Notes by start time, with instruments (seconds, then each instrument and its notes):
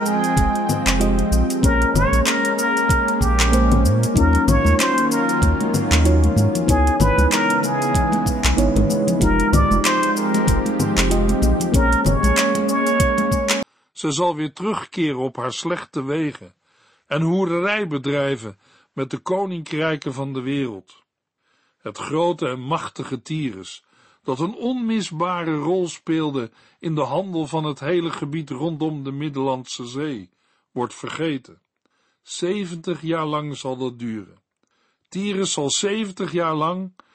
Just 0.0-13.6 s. Already playing: analog synth pad F3 G#3 C4 D#5 G5, fm electric piano G#3 F4 D#5 G5
0.06 muted trumpet G#4, shaker
0.24 closed hi-hat, shaker
0.37 sub bass F1, kick, closed hi-hat, shaker
0.55 closed hi-hat
0.69 low conga, shaker
0.86 sub bass F1, clap, closed hi-hat, shaker
0.99 fm electric piano G#3 F4 G4 D#5, closed hi-hat, shaker
1.19 closed hi-hat
1.31 sub bass A#1, shaker
1.50 closed hi-hat, shaker
1.62 sub bass A#1, analog synth pad G#3 A#3 C#4, fm electric piano A#3 C#4 G#4 C#5, muted trumpet A#4, kick, closed hi-hat, shaker
1.82 closed hi-hat
1.94 sub bass F1, muted trumpet C#5, low conga, shaker
2.12 sub bass A#1, closed hi-hat, shaker
2.26 muted trumpet A#4, clap, closed hi-hat, shaker
2.45 closed hi-hat
2.57 muted trumpet A#4, shaker
2.77 closed hi-hat, shaker
2.89 kick, closed hi-hat, shaker
3.08 closed hi-hat
3.20 sub bass A#1, muted trumpet G4, kick, shaker
3.40 clap, closed hi-hat, shaker
3.52 fm electric piano G#3 A#3 C#4 C5, closed hi-hat, shaker
3.72 closed hi-hat, low conga
3.84 sub bass A#2, shaker
4.03 closed hi-hat, shaker
4.14 sub bass D#2, analog synth pad D#3 F#3 A#3 F4, fm electric piano F#3 C#4 D#4 F4, muted trumpet A#4, kick, closed hi-hat, shaker
4.33 closed hi-hat, muted conga
4.47 sub bass A#1, muted trumpet C#5, low conga, shaker
4.65 sub bass D#2, high conga, shaker
4.79 muted trumpet C5, clap, closed hi-hat, muted conga, shaker
4.98 closed hi-hat
5.11 muted trumpet A#4, shaker
5.29 closed hi-hat, shaker
5.42 sub bass D#2, kick, closed hi-hat, muted conga, shaker
5.61 closed hi-hat, high conga
5.74 low conga, shaker
5.91 sub bass D#2, clap, closed hi-hat, muted conga, shaker
6.04 fm electric piano F#3 D#4 F4 C#5, closed hi-hat, shaker
6.23 closed hi-hat, high conga
6.36 sub bass G#2, high conga, shaker
6.55 closed hi-hat, muted conga, low conga, shaker
6.67 sub bass C#2, analog synth pad C#3 E3 G#3 B3, fm electric piano B3 D#4 E4 C#5, muted trumpet G#4, kick, closed hi-hat, shaker
6.87 closed hi-hat
7.00 sub bass G#1, muted trumpet B4, muted conga, low conga, shaker
7.18 sub bass C#2, closed hi-hat, high conga, shaker
7.32 muted trumpet A#4, clap, closed hi-hat, shaker
7.50 closed hi-hat
7.63 muted trumpet G#4, muted conga, shaker
7.82 closed hi-hat, shaker
7.95 kick, closed hi-hat, shaker
8.12 closed hi-hat, muted conga, high conga
8.26 kick, shaker
8.44 sub bass B1, clap, closed hi-hat, shaker
8.57 sub bass G#1, fm electric piano B3 D#4 E4 C#5, closed hi-hat, shaker
8.76 sub bass G#1, closed hi-hat, muted conga, high conga, low conga
8.90 high conga, shaker
9.07 closed hi-hat, low conga, shaker
9.19 sub bass F1, analog synth pad F3 G#3 C4 G4, fm electric piano G#3 D#4 F4 G4, muted trumpet A#4, kick, closed hi-hat, muted conga, shaker
9.40 closed hi-hat
9.52 sub bass C2, muted trumpet D5, low conga, shaker
9.71 sub bass F1, high conga, shaker
9.84 muted trumpet C5, clap, closed hi-hat, muted conga, shaker
10.03 closed hi-hat
10.17 muted trumpet A#4, shaker
10.34 closed hi-hat, muted conga, shaker
10.47 sub bass F1, kick, closed hi-hat, shaker
10.66 closed hi-hat, high conga
10.80 low conga, shaker
10.97 sub bass F1, clap, closed hi-hat, muted conga, shaker
11.10 fm electric piano G#3 F4 G4 D#5, closed hi-hat, shaker
11.28 closed hi-hat, high conga
11.42 sub bass A#1, muted conga, high conga, shaker
11.60 closed hi-hat, low conga, shaker
11.72 sub bass A#1, analog synth pad G#3 A#3 C#4, fm electric piano A#3 C#4 G#4 C#5, muted trumpet A#4, kick, closed hi-hat, shaker
11.93 closed hi-hat
12.05 sub bass F1, muted trumpet C#5, muted conga, low conga, shaker
12.23 sub bass A#1, closed hi-hat, high conga, shaker
12.37 clap, closed hi-hat, shaker
12.55 closed hi-hat, muted conga
12.69 muted trumpet C#5, shaker
12.87 closed hi-hat, shaker
13.00 kick, closed hi-hat, shaker
13.18 closed hi-hat, muted conga, high conga
13.32 kick, shaker
13.50 clap, closed hi-hat, shaker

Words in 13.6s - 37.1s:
Ze zal weer terugkeren op haar slechte wegen en hoererij bedrijven met de koninkrijken van de wereld. Het grote en machtige Tyrus, dat een onmisbare rol speelde in de handel van het hele gebied rondom de Middellandse Zee, wordt vergeten. Zeventig jaar lang zal dat duren. Tyrus zal zeventig jaar lang